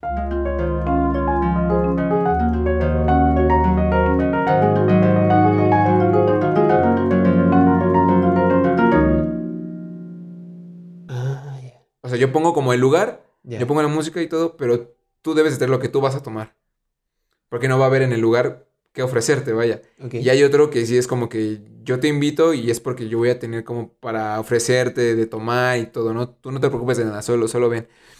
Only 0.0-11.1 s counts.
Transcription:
<<
  \new Staff \with { instrumentName = "Grand piano" } { \time 4/4 \key des \major \tempo 4 = 108 f''16 r8 des''16 c''16 r16 f''16 r16 des''16 aes''16 r16 ees''16 aes'16 r16 ees''16 aes'16 | ges''16 r8 des''16 c''16 r16 ges''16 r16 des''16 bes''16 r16 ees''16 bes'16 r16 ees''16 bes'16 | ges''16 aes'16 r16 ees''16 c''16 ees''16 ges''16 aes'16 ees''16 aes''16 c''16 f''16 aes'16 c''16 f''16 aes'16 | ges''16 bes'16 r16 des''16 c''16 des''16 ges''16 bes'16 des''16 bes''16 c''16 f''16 bes'16 c''16 f''16 bes'16 |
des''8 r2. r8 | }
  \new Staff \with { instrumentName = "Marimba" } { \time 4/4 \key des \major r8 f'16 r8. des'16 r16 f'16 r8. c''16 des'16 r8 | r8 ges'16 r8. des'16 r16 ges'16 r8. c''16 des'16 r8 | c''16 r16 ges'16 r8. ees'16 r16 ges'16 r16 ges'16 f'16 c''16 ees'16 ges'16 f'16 | c''16 r16 ges'16 r8. des'16 r16 ges'16 r16 ges'16 f'16 c''16 des'16 ges'16 f'16 |
ees'8 r2. r8 | }
  \new Staff \with { instrumentName = "Soprano saxophone" } { \time 4/4 \key des \major f'2.~ f'8. r16 | ges'2.~ ges'8. r16 | ges'2.~ ges'8. r16 | f'2.~ f'8. r16 |
r1 | }
  \new Staff \with { instrumentName = "Harp" } { \clef bass \time 4/4 \key des \major r16 aes16 c'8 ees4. f4 des8 | r16 bes16 c'8 ees4. ges4 des8 | ees16 aes16 c'16 ges16 c4. ges8. c'16 ees16 aes16 | des16 bes16 c'16 ges16 f4. ges8. c'16 des16 bes16 |
ees8 r2. r8 | }
  \new Staff \with { instrumentName = "Bass clarinet" } { \clef bass \time 4/4 \key des \major des,1 | ees,1 | aes,1 | ges,1 |
des,8 r2. r8 | }
>>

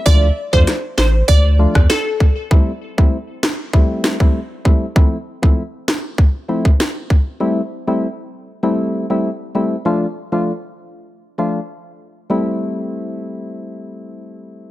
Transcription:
<<
  \new Staff \with { instrumentName = "Synth pluck" } { \time 4/4 \key a \minor \tempo 4 = 98 d''16 r8 c''16 r8 c''16 r16 d''8. r16 a'8. r16 | r1 | r1 | r1 |
r1 | r1 | }
  \new Staff \with { instrumentName = "Synth stab" } { \time 4/4 \key a \minor <f a d' f'>16 r8 <f a d' f'>16 r4. <f a d' f'>16 r4 r16 | <g a c' e'>16 r8 <g a c' e'>16 r4 <g a c' e'>8. <g a c' e'>16 r8 <g a c' e'>16 r16 | <f a c' e'>16 r8 <f a c' e'>16 r4. <f a c' e'>16 r4 r16 | <g a c' e'>16 r8 <g a c' e'>16 r4 <g a c' e'>8. <g a c' e'>16 r8 <g a c' e'>16 r16 |
<f a d' f'>16 r8 <f a d' f'>16 r4. <f a d' f'>16 r4 r16 | <g a c' e'>1 | }
  \new Staff \with { instrumentName = "Sub bass" } { \clef bass \time 4/4 \key a \minor d,8 r16 f,16 r8 a,,8 d,8. e,16 r4 | r1 | r1 | r1 |
r1 | r1 | }
  \new DrumStaff \with { instrumentName = "Drums" } \drummode { \time 4/4 <hh bd>8. bd16 <hh sn>8 sn8 <hh bd>8. <bd ss>16 <hh sn>8 bd8 | bd8. bd16 r8 sn8 bd8 sn16 bd16 r8 bd8 | bd8. bd16 r8 sn8 bd8. bd16 sn8 bd8 | r4 r4 r4 r4 |
r4 r4 r4 r4 | r4 r4 r4 r4 | }
>>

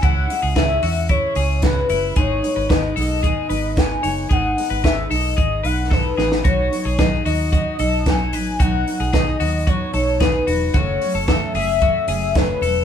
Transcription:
<<
  \new Staff \with { instrumentName = "Soft synth lead" } { \time 4/4 \key b \mixolydian \tempo 4 = 112 fis''4 e''4 cis''4 b'4 | cis''4 dis''8 dis''4. gis''4 | fis''4 e''8 dis''8 dis''8 fis''8 b'4 | cis''4 dis''8 dis''4. gis''4 |
fis''4 dis''4 cis''4 b'4 | cis''4 e''8 e''4. b'4 | }
  \new Staff \with { instrumentName = "Clean electric guitar" } { \time 4/4 \key b \mixolydian e'8. gis'16 gis'8 fis'8 e'8 gis'8 fis'8 e'8 | gis'8. b'16 b'8 a'8 gis'8 b'4 cis''8 | gis'8. b'16 b'8 a'8 gis'8 b'8 a'8 gis'8 | fis'8. gis'16 gis'8 fis'8 fis'8 a'4 b'8 |
fis'8. gis'16 gis'8 fis'8 fis'8 a'8 gis'8 fis'8 | fis'8. a'16 a'8 gis'8 fis'8 gis'4 a'8 | }
  \new Staff \with { instrumentName = "Steel-string acoustic guitar" } { \time 4/4 \key b \mixolydian <cis gis cis' e'>8 <gis cis' e'>8 <cis gis cis' e'>8 <gis cis' e'>8 <cis gis cis' e'>8 <gis cis' e'>8 <cis gis cis' e'>8 <gis cis' e'>8 | <gis, dis gis b dis'>8 <gis b dis'>8 <gis, dis gis b dis'>8 <gis b dis'>8 <dis gis b dis'>8 <gis b dis'>8 <gis, dis gis b dis'>8 <gis b dis'>8 | <gis, dis gis b dis'>8 <gis b dis'>8 <gis, dis gis b dis'>8 <gis b dis'>8 <dis gis b dis'>8 <gis b dis'>8 <gis, dis gis b dis'>8 <gis b dis'>8 | <b, fis b dis'>8 <fis b dis'>8 <b, fis b dis'>8 <fis b dis'>8 <b, fis b dis'>8 <fis b dis'>8 <b, fis b dis'>8 <fis b dis'>8 |
<b, fis b dis'>8 <fis b dis'>8 <b, fis b dis'>8 <fis b dis'>8 <b, fis b dis'>8 <fis b dis'>8 <b, fis b dis'>8 <fis b dis'>8 | <fis, cis fis a cis'>8 <fis a cis'>8 <fis, cis fis a cis'>8 <fis a cis'>8 <cis fis a cis'>8 <fis a cis'>8 <fis, cis fis a cis'>8 <fis a cis'>8 | }
  \new Staff \with { instrumentName = "Fingered electric bass" } { \clef bass \time 4/4 \key b \mixolydian cis,8 r16 cis,8. e,8. r16 cis,4 fis,,8 | gis,,8 r16 gis,,8. b,,8. r16 gis,,4 fis,,8 | gis,,8 r16 gis,,8. b,,8 gis,,8 b,,4 a,,8 | b,,8 r16 b,,8. dis,8. r16 b,,4 a,,8 |
b,,8 r16 b,,8. dis,8. r16 b,,4 e,,8 | fis,,8 r16 fis,,8 r16 fis,,8. r16 fis,,4 e,,8 | }
  \new DrumStaff \with { instrumentName = "Drums" } \drummode { \time 4/4 <hh bd>8 hho8 <hh bd sn>8 hho8 <hh bd>8 hho8 <hh bd sn>8 hho8 | <hh bd>8 hho8 <hh bd sn>8 hho8 <hh bd>8 hho8 <hh bd sn>8 hho8 | <hh bd>8 hho8 <hh bd sn>8 hho8 <hh bd>8 hho8 <bd sn>8 sn16 sn16 | <hh bd>8 hho8 <hh bd sn>8 hho8 <hh bd>8 hho8 <hh bd sn>8 hho8 |
<hh bd>8 hho8 <hh bd sn>8 hho8 <hh bd>8 hho8 <hh bd sn>8 hho8 | <hh bd>8 hho8 <hh bd sn>8 hho8 <hh bd>8 hho8 <hh bd sn>8 hho8 | }
>>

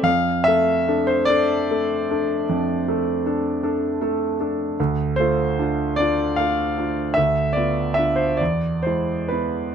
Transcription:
\new Staff \with { instrumentName = "Grand piano" } { \time 12/8 \key d \dorian \tempo 4. = 50 << { f''8 e''8. c''16 d''1~ d''8 | r8 c''4 d''8 f''4 e''8 d''8 e''16 c''16 d''8 c''8 b'8 | } \\ { f,8 <a a'>8 <d' a'>8 <d' a'>8 <a a'>8 <d' a'>8 f,8 <a a'>8 <d' a'>8 <d' a'>8 <a a'>8 <d' a'>8 | d,8 <a f'>8 <d' f'>8 <d' f'>8 <a f'>8 <d' f'>8 d,8 <b f'>8 <d' f'>8 e,8 <gis e'>8 <b e'>8 | } >> }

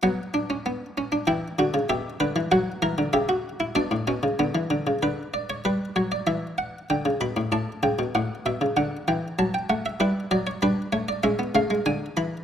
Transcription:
<<
  \new Staff \with { instrumentName = "Harpsichord" } { \time 4/4 \key b \minor \tempo 4 = 96 << { fis''2 g''4 e''4 | fis''4 e''4 d''2 | b'8 d''16 cis''16 b'8 cis''16 d''16 e''8 fis''8 g''8 b''8 | a''8 g''8 fis''8 e''8 fis''8 g''8 a''16 g''16 fis''16 e''16 |
\key g \lydian b'8 d''16 cis''16 b'8 cis''16 d''16 e''8 eis''8 gis''8 b''8 | } \\ { b8 d'16 cis'16 b8 cis'16 d'16 e'8 fis'8 g'8 b'8 | fis'8 ais'8 g'16 fis'8 e'16 d'8 cis'8 b4 | r1 | r1 |
e'4 d'4 cis'16 b16 a16 gis4~ gis16 | } >> }
  \new Staff \with { instrumentName = "Harpsichord" } { \clef bass \time 4/4 \key b \minor fis2 e8 d16 cis16 b,8 d16 e16 | fis8 e16 d16 cis4 b,16 a,16 b,16 cis16 d16 e16 d16 cis16 | d4 g8 fis8 e4 d16 cis16 b,16 a,16 | a,8 cis16 b,16 a,8 b,16 cis16 d8 e8 fis8 a8 |
\key g \lydian g8 fis8 g8 a8 gis8 cis8 d8 e8 | }
>>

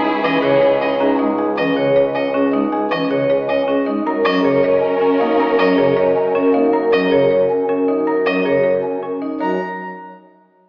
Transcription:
<<
  \new Staff \with { instrumentName = "Violin" } { \time 7/8 \key fis \mixolydian \tempo 4 = 157 r8 dis''8 r4 dis''8 r4 | r8 dis''8 r4 dis''8 r4 | r8 dis''8 r4 dis''8 r4 | r8 dis''8 r2 r8 |
r8 dis''8 r2 r8 | r8 dis''8 r2 r8 | r8 dis''8 r2 r8 | ais''8 r2. | }
  \new Staff \with { instrumentName = "Marimba" } { \time 7/8 \key fis \mixolydian gis''8 r8 gis'8 cis''8 r8 gis'8 dis''8 | gis''8 r8 gis'8 cis''8 r8 gis'8 dis''8 | gis''8 r8 gis'8 cis''8 r8 gis'8 dis''8 | ais''8 r8 ais'8 cis''8 r8 ais'8 dis''8 |
ais''8 r8 ais'8 cis''8 r8 ais'8 dis''8 | ais''8 r8 ais'8 cis''8 r8 ais'8 dis''8 | ais''8 r8 ais'8 cis''8 r8 ais'8 dis''8 | dis''8 r2. | }
  \new Staff \with { instrumentName = "Vibraphone" } { \time 7/8 \key fis \mixolydian gis'8 cis'8 cis''8 dis''8 cis''8 cis'8 dis'8 | gis'8 cis'8 cis''8 dis''8 cis''8 cis'8 dis'8 | gis'8 cis'8 cis''8 dis''8 cis''8 cis'8 dis'8 | ais'8 cis'8 cis''8 dis''8 r8 cis'8 dis'8 |
ais'8 cis'8 cis''8 dis''8 r8 cis'8 dis'8 | ais'8 cis'8 cis''8 r4 cis'8 dis'8 | ais'8 cis'8 cis''8 r4 cis'8 dis'8 | fis'8 r2. | }
  \new Staff \with { instrumentName = "Violin section" } { \time 7/8 \key fis \mixolydian <e' gis'>2. r8 | r2. r8 | r2. r8 | <cis' ais'>2.~ <cis' ais'>8~ |
<cis' ais'>2. r8 | r2. r8 | r2. r8 | r2. r8 | }
  \new Staff \with { instrumentName = "Pipe organ" } { \clef bass \time 7/8 \key fis \mixolydian r8 e8 cis8 r8 cis'8 dis'8 gis8 | r8 e8 cis8 r8 cis'8 r8 gis8 | r8 e8 cis8 r8 cis'8 r8 gis8 | r8 fis8 cis8 r8 cis'8 r8 ais8 |
r8 fis8 cis8 r8 cis'8 r8 ais8 | r8 fis8 cis8 r8 cis'8 r4 | r8 fis8 cis8 r8 cis'8 r4 | fis8 r2. | }
  \new Staff \with { instrumentName = "Bassoon" } { \clef bass \time 7/8 \key fis \mixolydian cis,2.~ cis,8~ | cis,2.~ cis,8~ | cis,2.~ cis,8 | fis,2.~ fis,8~ |
fis,2.~ fis,8~ | fis,2.~ fis,8~ | fis,2.~ fis,8 | fis,8 r2. | }
>>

